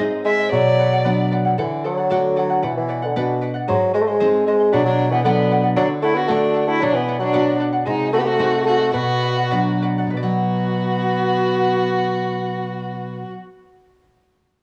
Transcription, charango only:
0.00 0.24 G#4 medium
0.00 0.24 C5 medium
0.00 0.25 D#5 loud
0.25 0.39 G#4 medium
0.25 0.39 C5 medium
0.25 0.38 D#5 medium
0.39 0.53 C5 soft
0.39 0.52 D#5 soft
0.53 0.77 B4 medium
0.53 0.78 D5 medium
0.53 0.79 F#5 medium
0.79 0.92 B4 medium
0.79 0.92 D5 medium
0.79 0.92 F#5 medium
0.93 1.04 D5 soft
0.93 1.05 F#5 medium
1.05 1.30 B4 medium
1.05 1.31 D5 medium
1.05 1.31 F#5 medium
1.32 1.45 B4 medium
1.32 1.45 D5 medium
1.32 1.44 F#5 medium
1.45 1.58 D5 soft
1.45 1.58 F#5 medium
1.58 1.83 A4 medium
1.58 1.84 D5 medium
1.58 1.85 F#5 medium
1.84 1.97 A4 medium
1.84 1.98 D5 medium
1.84 1.96 F#5 medium
1.98 2.10 D5 soft
1.98 2.10 F#5 soft
2.10 2.35 A4 medium
2.10 2.36 D5 medium
2.10 2.36 F#5 medium
2.36 2.50 A4 medium
2.36 2.50 D5 medium
2.36 2.49 F#5 medium
2.50 2.62 D5 soft
2.50 2.62 F#5 medium
2.62 2.87 B4 medium
2.62 2.88 D5 medium
2.62 2.89 F#5 medium
2.88 3.02 B4 medium
2.88 3.02 D5 medium
2.88 3.01 F#5 medium
3.02 3.15 D5 soft
3.02 3.15 F#5 medium
3.16 3.40 B4 medium
3.16 3.40 D5 medium
3.16 3.42 F#5 medium
3.41 3.55 B4 medium
3.41 3.54 D5 medium
3.41 3.53 F#5 medium
3.54 3.68 D5 soft
3.54 3.67 F#5 medium
3.68 3.92 G#4 medium
3.68 3.93 C5 medium
3.68 3.94 D#5 medium
3.94 4.07 G#4 medium
3.94 4.07 C5 medium
3.94 4.06 D#5 medium
4.07 4.19 C5 soft
4.07 4.20 D#5 soft
4.20 4.45 G#4 medium
4.20 4.47 C5 medium
4.20 4.47 D#5 medium
4.46 4.60 G#4 medium
4.46 4.60 C5 medium
4.46 4.59 D#5 medium
4.60 4.73 C5 soft
4.60 4.72 D#5 soft
4.72 4.97 B4 medium
4.72 4.98 D5 medium
4.72 4.98 F#5 medium
4.98 5.12 B4 medium
4.98 5.12 D5 medium
4.98 5.11 F#5 medium
5.12 5.24 D5 soft
5.12 5.25 F#5 soft
5.24 5.50 B4 medium
5.24 5.50 D5 medium
5.24 5.51 F#5 medium
5.51 5.64 B4 medium
5.51 5.64 D5 medium
5.51 5.62 F#5 medium
5.63 5.76 D5 soft
5.63 5.76 F#5 soft
5.76 6.01 A4 medium
5.76 6.01 D5 medium
5.76 6.02 F#5 medium
6.02 6.16 A4 medium
6.02 6.15 D5 medium
6.02 6.14 F#5 medium
6.15 6.28 D5 soft
6.15 6.27 F#5 soft
6.28 6.53 A4 medium
6.28 6.54 D5 medium
6.28 6.54 F#5 medium
6.54 6.68 A4 medium
6.54 6.69 D5 medium
6.54 6.67 F#5 medium
6.68 6.80 D5 soft
6.68 6.81 F#5 soft
6.81 7.07 B4 medium
6.81 7.07 D5 medium
6.81 7.08 F#5 medium
7.08 7.21 B4 medium
7.08 7.21 D5 medium
7.08 7.19 F#5 medium
7.20 7.33 D5 soft
7.20 7.33 F#5 medium
7.33 7.58 B4 medium
7.33 7.59 D5 medium
7.33 7.60 F#5 loud
7.59 7.73 B4 medium
7.59 7.72 D5 medium
7.59 7.71 F#5 medium
7.72 7.86 D5 soft
7.72 7.86 F#5 medium
7.85 8.11 G#4 medium
7.85 8.12 C5 medium
7.85 8.12 D#5 medium
8.12 8.26 G#4 medium
8.12 8.26 C5 medium
8.12 8.25 D#5 medium
8.26 8.38 C5 soft
8.26 8.39 D#5 soft
8.39 8.65 G#4 medium
8.39 8.67 C5 medium
8.39 8.67 D#5 medium
8.67 8.80 G#4 medium
8.67 8.79 C5 medium
8.67 8.78 D#5 medium
8.79 8.93 C5 soft
8.79 8.93 D#5 soft
8.93 9.21 B4 medium
8.93 9.21 D5 medium
8.93 9.22 F#5 medium
9.22 9.37 B4 medium
9.22 9.37 D5 medium
9.22 9.35 F#5 medium
9.36 9.50 D5 soft
9.36 9.51 F#5 soft
9.51 9.81 B4 medium
9.51 9.81 D5 medium
9.51 9.82 F#5 medium
9.82 9.98 B4 medium
9.82 9.98 D5 medium
9.82 9.97 F#5 medium
9.98 10.10 D5 soft
9.98 10.14 F#5 medium
10.10 13.60 B4 medium
10.17 13.67 D5 medium
10.23 13.73 F#5 medium

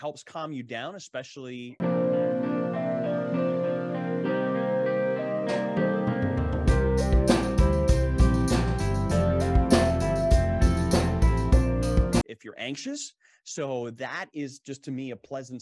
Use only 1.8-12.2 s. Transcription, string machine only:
1.80 11.48 C3 medium
1.80 4.22 F3 medium
1.80 6.64 A#3 medium
1.80 4.23 D4 medium
4.25 9.06 G3 medium
4.25 6.65 D#4 medium
6.68 9.08 E3 medium
6.68 11.48 G4 medium
9.10 11.50 A3 medium
11.52 12.21 C3 medium
11.52 12.21 A#3 medium
11.52 12.21 D4 medium

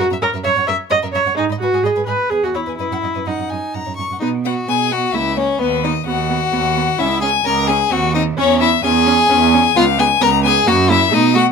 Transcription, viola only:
0.22 0.30 A#4 loud
0.45 0.67 C#5 loud
0.68 0.76 E5 loud
0.91 0.99 D#5 loud
1.13 1.36 C#5 medium
1.36 1.44 D#4 loud
1.60 1.85 F#4 medium
1.83 2.06 G#4 medium
2.07 2.32 B4 medium
2.30 2.45 G#4 medium
2.43 2.56 F#4 medium
2.55 2.77 E4 medium
2.78 3.28 E4 medium
3.27 3.74 D#4 medium
4.21 4.29 B3 medium
4.45 4.53 B3 medium
4.69 4.77 B3 medium
4.91 4.99 B3 medium
5.14 5.22 A#3 medium
5.36 5.44 A#3 medium
5.60 5.68 B3 medium
5.83 5.91 B3 medium
6.07 6.15 B3 medium
6.30 6.38 B3 medium
6.52 6.60 B3 medium
6.76 6.84 B3 medium
6.99 7.07 C#4 medium
7.23 7.31 C#4 medium
7.46 7.54 C#4 medium
7.69 7.77 C#4 medium
7.91 7.99 C4 medium
8.15 8.23 C4 medium
8.37 8.45 C#4 medium
8.59 8.67 C#4 medium
8.83 8.91 C#4 medium
9.06 9.14 C#4 medium
9.30 9.38 C#4 medium
9.53 9.61 C#4 medium
9.76 9.84 B3 loud
9.98 10.06 B3 medium
10.21 10.29 B3 medium
10.43 10.51 B3 medium
10.67 10.75 A#3 loud
10.89 10.97 A#3 medium
11.11 11.19 A3 medium
11.35 11.43 A3 medium

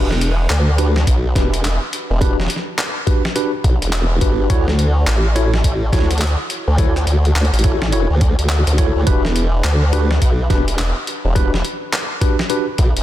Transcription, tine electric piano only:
0.78 0.93 D4 medium
0.78 0.93 F#4 medium
0.78 0.93 G4 medium
0.78 0.93 B4 loud
1.35 1.50 D4 medium
1.35 1.50 F#4 medium
1.35 1.50 G4 medium
1.35 1.50 B4 loud
2.21 2.36 D4 loud
2.21 2.36 F#4 medium
2.21 2.36 G4 medium
2.21 2.36 B4 loud
3.07 3.22 D4 medium
3.07 3.22 F#4 medium
3.07 3.22 G4 medium
3.07 3.22 B4 medium
3.35 3.51 D4 medium
3.35 3.50 F#4 medium
3.35 3.50 G4 medium
3.35 3.50 B4 medium
4.21 4.47 D4 medium
4.21 4.47 F#4 medium
4.21 4.47 G4 medium
4.21 4.47 B4 medium
4.50 4.65 E4 medium
4.50 4.65 F#4 medium
4.50 4.65 A4 medium
4.50 4.65 C#5 loud
5.35 5.50 E4 medium
5.35 5.50 F#4 medium
5.35 5.50 A4 medium
5.35 5.50 C#5 medium
5.93 6.08 E4 medium
5.93 6.08 F#4 medium
5.93 6.08 A4 medium
5.93 6.08 C#5 medium
6.78 6.93 E4 medium
6.78 6.93 F#4 medium
6.78 6.93 A4 medium
6.78 6.93 C#5 loud
7.64 7.79 E4 medium
7.64 7.79 F#4 medium
7.64 7.79 A4 medium
7.64 7.79 C#5 medium
7.93 8.08 E4 medium
7.93 8.08 F#4 medium
7.93 8.08 A4 medium
7.93 8.08 C#5 medium
8.79 9.05 E4 medium
8.79 9.05 F#4 medium
8.79 9.05 A4 medium
8.79 9.05 C#5 medium
9.07 9.22 D4 medium
9.07 9.22 F#4 medium
9.07 9.22 G4 medium
9.07 9.22 B4 loud
9.93 10.08 D4 medium
9.93 10.08 F#4 medium
9.93 10.08 G4 medium
9.93 10.08 B4 loud
10.50 10.65 D4 medium
10.50 10.65 F#4 medium
10.50 10.65 G4 medium
10.50 10.65 B4 loud
11.35 11.50 D4 medium
11.35 11.50 F#4 medium
11.35 11.50 G4 medium
11.35 11.50 B4 loud
12.21 12.36 D4 medium
12.21 12.36 F#4 medium
12.21 12.36 G4 medium
12.21 12.36 B4 medium
12.50 12.65 D4 medium
12.50 12.65 F#4 medium
12.50 12.65 G4 medium
12.50 12.65 B4 medium

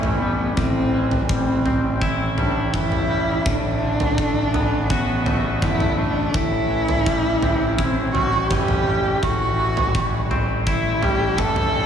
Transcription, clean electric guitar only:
0.00 0.93 E3 soft
0.00 0.21 G3 soft
0.00 0.94 E4 medium
0.22 1.28 G3 medium
0.58 2.38 A2 medium
0.94 2.72 E3 medium
1.30 2.37 G3 soft
1.65 3.46 C4 soft
2.02 3.46 E4 medium
2.38 3.09 G3 soft
2.74 3.46 E3 soft
3.10 3.46 G3 medium
3.46 5.26 A2 medium
3.82 5.61 D3 medium
4.18 5.25 A3 soft
4.54 6.34 B3 medium
4.90 6.34 F#4 medium
5.26 5.97 A3 medium
5.62 6.34 D3 medium
5.98 6.34 A3 medium
6.34 8.15 A2 medium
6.71 8.51 E3 soft
7.06 8.14 G3 soft
7.43 10.30 C4 medium
7.79 10.66 E4 medium
8.15 8.87 G3 soft
8.51 9.59 E3 medium
8.87 9.26 G3 soft
9.23 11.03 A2 medium
9.59 11.37 E3 soft
9.95 11.01 G3 soft
10.31 11.86 C4 medium
10.67 11.86 E4 medium
11.03 11.73 G3 soft
11.39 11.86 E3 medium
11.74 11.86 G3 soft

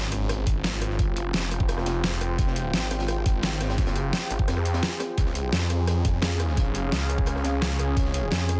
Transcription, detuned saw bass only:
0.00 0.91 G#1 loud
0.91 1.19 G1 loud
1.19 1.33 F#1 loud
1.34 1.85 F1 loud
1.86 2.20 F1 loud
2.21 2.37 F1 loud
2.39 2.72 F1 loud
2.74 3.71 G#1 loud
3.71 3.99 G1 loud
3.99 4.12 F#1 loud
4.30 4.47 G#1 medium
4.48 4.81 F2 loud
5.18 5.51 C#2 loud
5.53 6.91 F2 loud
6.92 7.43 C#2 loud
7.44 7.78 C#2 loud
7.79 7.95 C#2 medium
7.97 8.30 C#2 loud
8.32 8.60 F2 loud

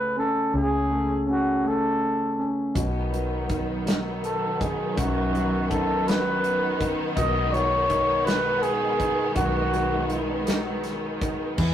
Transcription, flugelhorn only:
0.00 0.16 B4 medium
0.19 0.52 A4 medium
0.56 1.25 G#4 medium
1.30 1.69 F#4 medium
1.68 2.50 A4 medium
4.25 4.62 A4 medium
4.61 5.00 G#4 medium
4.98 5.71 F#4 medium
5.70 6.09 A4 medium
6.08 6.90 B4 medium
7.16 7.54 D#5 medium
7.53 8.27 C#5 loud
8.25 8.64 B4 medium
8.62 9.34 G#4 medium
9.35 10.42 F#4 medium

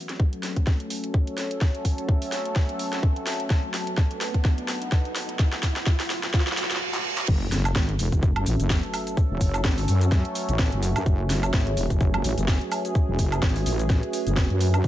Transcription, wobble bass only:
7.28 7.74 F#1 medium
7.75 7.97 G#1 medium
7.99 8.10 E1 loud
8.12 8.45 F#1 medium
8.46 8.58 A1 loud
8.60 8.81 F#1 loud
9.31 9.39 E1 loud
9.41 9.63 F#1 loud
9.64 9.86 G#1 medium
9.88 10.23 F#2 medium
10.49 10.70 A1 loud
10.72 10.94 F#1 loud
10.96 11.05 F#2 loud
11.06 11.52 F#1 loud
11.53 11.75 G#1 medium
11.77 11.88 E1 loud
11.90 12.23 F#1 loud
12.24 12.35 A1 loud
12.38 12.59 F#1 loud
13.08 13.17 E1 loud
13.19 13.41 F#1 loud
13.42 13.64 G#1 medium
13.66 14.01 A1 loud
14.27 14.48 F#1 loud
14.50 14.82 F#2 loud
14.84 14.87 E1 loud

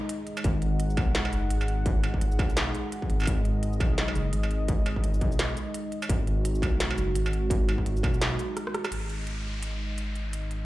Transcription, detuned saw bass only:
0.45 0.99 G#1 loud
0.97 1.32 B1 loud
1.33 1.49 F#1 medium
1.50 2.41 G#1 loud
2.39 2.73 B1 loud
3.10 3.26 G#1 medium
3.27 3.82 G#1 loud
3.80 4.15 B1 loud
4.15 4.32 F#1 medium
4.34 5.23 G#1 loud
5.21 5.56 B1 loud
6.09 6.64 G#1 loud
6.62 6.97 B1 loud
6.98 7.14 F#1 medium
7.15 8.05 G#1 loud
8.03 8.38 B1 loud
8.92 10.65 G#1 medium

